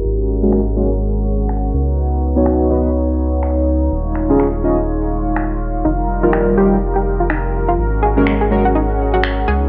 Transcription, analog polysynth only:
X:1
M:4/4
L:1/16
Q:"Swing 16ths" 1/4=124
K:Abmix
V:1 name="Analog polysynth"
z3 [A,DGB] z2 [A,DGB] z8 z | z3 [_CEGd]3 [CEG_c] z8 z | z3 [DFAe] z2 [DFAe] z8 z | z3 [=G,EFB]3 [G,EF=G] z8 z |
z3 [A,DGB] z2 [A,DGB] z8 z |]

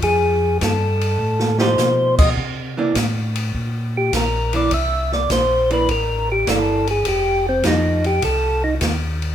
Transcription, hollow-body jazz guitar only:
X:1
M:4/4
L:1/8
Q:"Swing" 1/4=102
K:Fmix
V:1 name="Hollow-body jazz guitar"
[F,A,EG] z4 [F,A,EG]3 | z [=E,B,D] z4 z [E,B,D] | z3 [=E,B,D] z2 [E,B,D] z | z2 [F,A,EG] z4 z |]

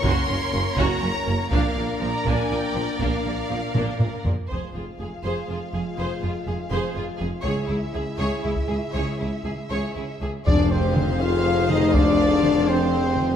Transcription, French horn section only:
X:1
M:6/8
L:1/8
Q:3/8=81
K:Fdor
V:1 name="French horn section"
[B,_D]6 | [B,D]6- | [B,D]4- [B,D] z | [A,F]6- |
[A,F]6 | [A,_F]6- | [A,_F]4- [A,F] z | D C2 F2 E |
D3 C3 |]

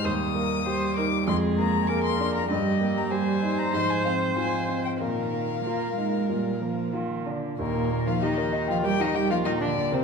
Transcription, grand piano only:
X:1
M:4/4
L:1/16
Q:1/4=97
K:Eb
V:1 name="Grand piano"
E,,2 B,2 G2 E2 F,,2 B,2 A2 D2 | G,,2 B,2 G2 E2 A,,2 C2 F2 C2 | B,,2 B,2 F2 E2 B,,2 B,2 F2 D2 | E,, B,, B, E G B e g B G E B, B,, B, B,, B, |]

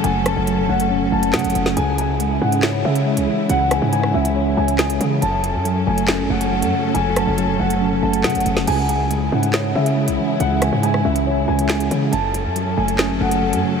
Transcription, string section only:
X:1
M:4/4
L:1/8
Q:1/4=139
K:C#m
V:1 name="String section"
[F,CA]8 | [C,G,E]8- | [C,G,E]8 | [F,CA]8- |
[F,CA]8 | [C,G,E]8- | [C,G,E]8 | [F,CA]8 |]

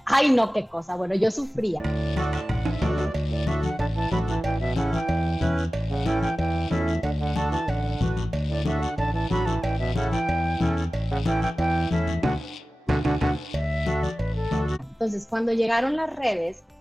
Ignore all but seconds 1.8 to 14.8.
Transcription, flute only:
X:1
M:4/4
L:1/8
Q:1/4=185
K:D
V:1 name="Flute"
d6 z2 | z d e f a a b a | g e f g4 z | z f g g g2 e2 |
f f a a f3 z | z d e f a a b a | g e f g4 z | z f g g g2 e2 |
f z3 f f f z | e3 d B A2 F |]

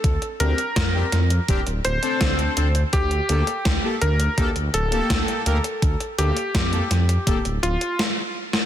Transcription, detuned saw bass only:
X:1
M:4/4
L:1/16
Q:1/4=83
K:Gdor
V:1 name="Detuned saw bass" clef=bass
D,, z D,, z F,, z F,, z D,,, D,,, D,,, z D,, z D,, z | D,, z D,, z D,, z D,, z D,, D,, D,,, z D,, z D,, z | D,, z D,, z F,, z F,, z D,,, D,,, D,,, z4 z |]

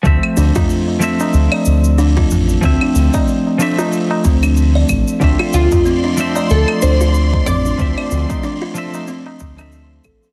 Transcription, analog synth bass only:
X:1
M:4/4
L:1/8
Q:"Swing 16ths" 1/4=93
K:Dm
V:1 name="Analog synth bass" clef=bass
D,, D,, z2 D,, D,,2 A,,, | D,, D,, z3 D,,2 A,,, | D,, D,, z2 D,, D,,2 A,,, | D,, D,, z3 D,,2 A,,, |]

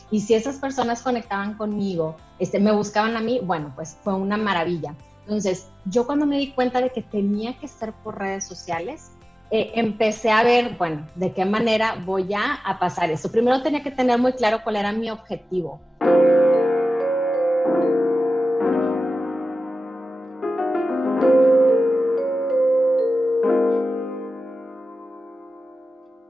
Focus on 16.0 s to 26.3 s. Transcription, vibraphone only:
X:1
M:4/4
L:1/16
Q:"Swing 16ths" 1/4=93
K:Ebdor
V:1 name="Vibraphone"
c3 B3 d2 c3 B4- B | z16 | c3 B3 d2 c3 B4- B | z16 |]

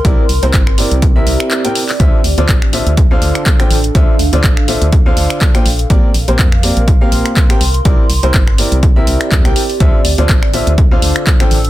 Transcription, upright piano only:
X:1
M:4/4
L:1/16
Q:"Swing 16ths" 1/4=123
K:Dm
V:1 name="Upright piano"
[C,CEBd] z2 [C,CEBc] z2 [C,CEBd] z2 [C,CEBe]4 [C,CEBg] z2 | [D,DFce] z2 [D,DFcd] z2 [D,DFce] z2 [D,DFcf]4 [D,DFcg] z2 | [D,DFce] z2 [D,DFcd] z2 [D,DFce] z2 [D,DFcf]4 [B,,DFcg] z2 | [B,,CGBd] z2 [B,,CGBc] z2 [B,,CGBd] z2 [B,,CGBf]4 [C,CGBg] z2 |
[C,CEBd] z2 [C,CEBc] z2 [C,CEBd] z2 [C,CEBe]4 [C,CEBg] z2 | [D,DFce] z2 [D,DFcd] z2 [D,DFce] z2 [D,DFcf]4 [D,DFcg] z2 |]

